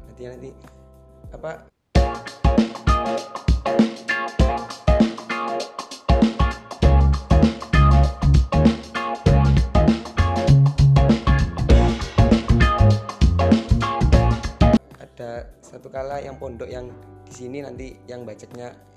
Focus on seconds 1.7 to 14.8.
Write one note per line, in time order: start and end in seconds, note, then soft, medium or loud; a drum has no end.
1.95 2.17 A#3 medium
1.95 2.14 F4 medium
1.95 2.14 G#4 medium
1.95 2.13 C#5 medium
1.95 kick loud
1.95 closed hi-hat medium
2.14 muted clean electric guitar stroke soft
2.14 closed hi-hat soft
2.26 muted clean electric guitar stroke soft
2.26 closed hi-hat medium
2.44 2.55 A#3 soft
2.44 2.56 F4 soft
2.44 2.56 G#4 soft
2.44 2.57 C#5 medium
2.44 kick medium
2.44 closed hi-hat soft
2.56 muted clean electric guitar stroke soft
2.56 snare loud
2.75 muted clean electric guitar stroke soft
2.75 closed hi-hat medium
2.87 3.05 A#3 medium
2.87 3.05 F4 medium
2.87 3.04 G#4 medium
2.87 3.04 D#5 medium
2.87 kick medium
2.87 closed hi-hat medium
3.05 3.16 A#3 soft
3.05 3.16 F4 soft
3.05 3.17 G#4 soft
3.05 3.17 C#5 medium
3.05 snare soft
3.05 closed hi-hat soft
3.17 muted clean electric guitar stroke soft
3.17 closed hi-hat medium
3.35 muted clean electric guitar stroke soft
3.35 closed hi-hat soft
3.48 kick medium
3.48 closed hi-hat medium
3.66 3.77 A#3 medium
3.66 3.78 F4 medium
3.66 3.79 G#4 medium
3.66 3.79 C#5 medium
3.66 closed hi-hat soft
3.79 muted clean electric guitar stroke soft
3.79 snare loud
3.96 closed hi-hat medium
4.08 4.27 A#3 medium
4.08 4.27 F4 medium
4.08 4.27 G#4 medium
4.08 4.26 C#5 medium
4.08 closed hi-hat medium
4.27 muted clean electric guitar stroke soft
4.27 closed hi-hat soft
4.39 4.61 A#3 medium
4.39 4.58 F4 medium
4.39 4.57 G#4 medium
4.39 4.57 C#5 medium
4.39 kick loud
4.39 closed hi-hat medium
4.57 muted clean electric guitar stroke soft
4.57 closed hi-hat soft
4.69 muted clean electric guitar stroke soft
4.69 closed hi-hat medium
4.87 4.98 A#3 soft
4.87 4.99 F4 soft
4.87 4.99 G#4 medium
4.87 5.00 D#5 medium
4.87 kick medium
4.87 closed hi-hat soft
5.00 muted clean electric guitar stroke soft
5.00 snare loud
5.18 muted clean electric guitar stroke soft
5.18 closed hi-hat medium
5.30 5.48 A#3 medium
5.30 5.48 F4 medium
5.30 5.48 G#4 medium
5.30 5.47 C#5 medium
5.30 closed hi-hat medium
5.48 5.59 A#3 soft
5.48 5.59 F4 medium
5.48 5.60 G#4 medium
5.48 5.60 C#5 medium
5.48 closed hi-hat soft
5.60 muted clean electric guitar stroke soft
5.60 closed hi-hat medium
5.79 muted clean electric guitar stroke medium
5.79 closed hi-hat medium
5.91 closed hi-hat medium
6.09 6.20 A#3 medium
6.09 6.21 F4 medium
6.09 6.21 G#4 medium
6.09 6.22 C#5 medium
6.09 kick medium
6.09 closed hi-hat soft
6.21 muted clean electric guitar stroke soft
6.21 snare loud
6.39 6.51 A#3 medium
6.39 6.51 F4 medium
6.39 6.52 G#4 medium
6.39 6.52 C#5 medium
6.39 kick medium
6.39 closed hi-hat soft
6.51 closed hi-hat medium
6.71 muted clean electric guitar stroke soft
6.71 closed hi-hat soft
6.82 7.09 C#2 medium
6.82 7.04 A#3 medium
6.82 7.01 F4 medium
6.82 7.00 G#4 loud
6.82 6.99 C#5 loud
6.82 kick loud
6.82 closed hi-hat medium
7.00 muted clean electric guitar stroke soft
7.00 closed hi-hat soft
7.13 muted clean electric guitar stroke soft
7.13 closed hi-hat medium
7.30 7.42 D#2 medium
7.30 7.42 A#3 soft
7.30 7.42 F4 medium
7.30 7.43 G#4 medium
7.30 7.43 C#5 medium
7.30 kick medium
7.30 closed hi-hat medium
7.43 muted clean electric guitar stroke soft
7.43 snare loud
7.60 muted clean electric guitar stroke soft
7.60 closed hi-hat medium
7.73 8.00 C#2 medium
7.73 7.92 A#3 medium
7.73 7.91 F4 medium
7.73 7.91 G#4 medium
7.73 7.91 D#5 medium
7.73 kick medium
7.73 closed hi-hat medium
7.91 8.02 A#3 soft
7.91 8.03 F4 soft
7.91 8.03 G#4 medium
7.91 8.04 C#5 medium
7.91 snare soft
7.91 closed hi-hat soft
8.03 muted clean electric guitar stroke soft
8.03 closed hi-hat medium
8.22 8.33 C#2 medium
8.22 muted clean electric guitar stroke soft
8.22 closed hi-hat soft
8.34 kick medium
8.34 closed hi-hat medium
8.52 8.64 D#2 medium
8.52 8.64 A#3 medium
8.52 8.64 F4 medium
8.52 8.65 G#4 medium
8.52 8.65 C#5 medium
8.52 closed hi-hat soft
8.65 muted clean electric guitar stroke soft
8.65 snare medium
8.83 closed hi-hat medium
8.95 9.13 A#3 medium
8.95 9.14 F4 medium
8.95 9.14 G#4 medium
8.95 9.13 C#5 medium
8.95 closed hi-hat medium
9.14 muted clean electric guitar stroke soft
9.14 closed hi-hat soft
9.26 9.52 C#2 medium
9.26 9.47 A#3 medium
9.26 9.45 F4 medium
9.26 9.45 G#4 medium
9.26 9.44 C#5 medium
9.26 kick loud
9.26 closed hi-hat medium
9.45 muted clean electric guitar stroke soft
9.45 snare soft
9.45 closed hi-hat soft
9.57 muted clean electric guitar stroke soft
9.57 kick medium
9.57 closed hi-hat medium
9.75 9.85 D#2 medium
9.75 9.86 A#3 medium
9.75 9.86 F4 medium
9.75 9.87 G#4 medium
9.75 9.87 D#5 medium
9.75 kick medium
9.75 closed hi-hat soft
9.87 muted clean electric guitar stroke soft
9.87 snare medium
10.05 muted clean electric guitar stroke soft
10.05 closed hi-hat medium
10.17 10.44 F2 medium
10.17 10.35 A#3 medium
10.17 10.36 F4 medium
10.17 10.35 G#4 medium
10.17 10.34 C#5 medium
10.17 closed hi-hat medium
10.36 10.46 A#3 soft
10.36 10.47 F4 soft
10.36 10.47 G#4 medium
10.36 10.48 C#5 medium
10.36 snare soft
10.36 closed hi-hat soft
10.47 10.63 C#3 loud
10.47 muted clean electric guitar stroke soft
10.47 closed hi-hat medium
10.66 muted clean electric guitar stroke soft
10.66 closed hi-hat soft
10.78 10.94 C#3 medium
10.78 closed hi-hat medium
10.96 11.07 C#2 medium
10.96 11.07 A#3 medium
10.96 11.08 F4 medium
10.96 11.08 G#4 medium
10.96 11.09 C#5 medium
10.96 kick medium
10.96 closed hi-hat soft
11.08 muted clean electric guitar stroke soft
11.08 snare medium
11.27 11.38 C#2 medium
11.27 11.38 A#3 medium
11.27 11.38 F4 medium
11.27 11.39 G#4 medium
11.27 11.39 C#5 medium
11.27 kick medium
11.27 closed hi-hat soft
11.39 11.55 F2 medium
11.39 muted clean electric guitar stroke soft
11.39 closed hi-hat medium
11.57 11.69 B1 medium
11.57 muted clean electric guitar stroke soft
11.57 closed hi-hat soft
11.69 11.85 A#1 loud
11.69 11.91 A#3 loud
11.69 11.88 F4 medium
11.69 11.87 G#4 loud
11.69 11.86 C#5 medium
11.69 kick loud
11.69 crash medium
11.87 muted clean electric guitar stroke medium
11.87 snare soft
11.87 closed hi-hat soft
11.99 muted clean electric guitar stroke soft
11.99 muted upright bass stroke soft
11.99 closed hi-hat medium
12.18 12.29 A#2 medium
12.18 12.29 A#3 soft
12.18 12.29 F4 medium
12.18 12.30 G#4 medium
12.18 12.30 C#5 medium
12.18 kick loud
12.18 closed hi-hat medium
12.30 muted clean electric guitar stroke soft
12.30 muted upright bass stroke soft
12.30 snare medium
12.48 12.59 A#2 loud
12.48 muted clean electric guitar stroke soft
12.48 closed hi-hat medium
12.60 12.78 A#3 medium
12.60 12.79 F4 medium
12.60 12.78 G#4 medium
12.60 12.78 D#5 medium
12.60 kick medium
12.60 closed hi-hat medium
12.78 12.90 G#2 medium
12.78 12.90 A#3 soft
12.78 12.90 F4 soft
12.78 12.90 G#4 medium
12.78 12.91 C#5 medium
12.78 closed hi-hat soft
12.90 muted clean electric guitar stroke soft
12.90 closed hi-hat medium
13.09 muted clean electric guitar stroke medium
13.09 closed hi-hat medium
13.21 13.47 F2 medium
13.21 kick medium
13.21 closed hi-hat medium
13.39 13.51 A#3 medium
13.39 13.51 F4 medium
13.39 13.52 G#4 medium
13.39 13.52 C#5 medium
13.39 closed hi-hat soft
13.52 muted clean electric guitar stroke soft
13.52 snare loud
13.69 13.81 A#2 medium
13.69 closed hi-hat medium
13.81 14.00 A#3 medium
13.81 14.00 F4 medium
13.81 14.00 G#4 medium
13.81 13.99 C#5 medium
13.81 closed hi-hat medium
14.00 14.11 B1 medium
14.00 muted clean electric guitar stroke medium
14.00 closed hi-hat soft
14.12 14.28 A#1 loud
14.12 14.34 A#3 medium
14.12 14.32 F4 medium
14.12 14.31 G#4 loud
14.12 14.30 C#5 loud
14.12 kick loud
14.12 closed hi-hat medium
14.31 muted clean electric guitar stroke soft
14.31 snare soft
14.31 closed hi-hat soft
14.43 muted clean electric guitar stroke soft
14.43 muted upright bass stroke soft
14.43 closed hi-hat medium
14.60 14.71 A#2 medium
14.60 14.73 A#3 medium
14.60 14.73 F4 medium
14.60 14.74 G#4 medium
14.60 14.73 D#5 medium
14.60 kick loud
14.60 closed hi-hat medium
14.73 muted clean electric guitar stroke soft
14.73 snare loud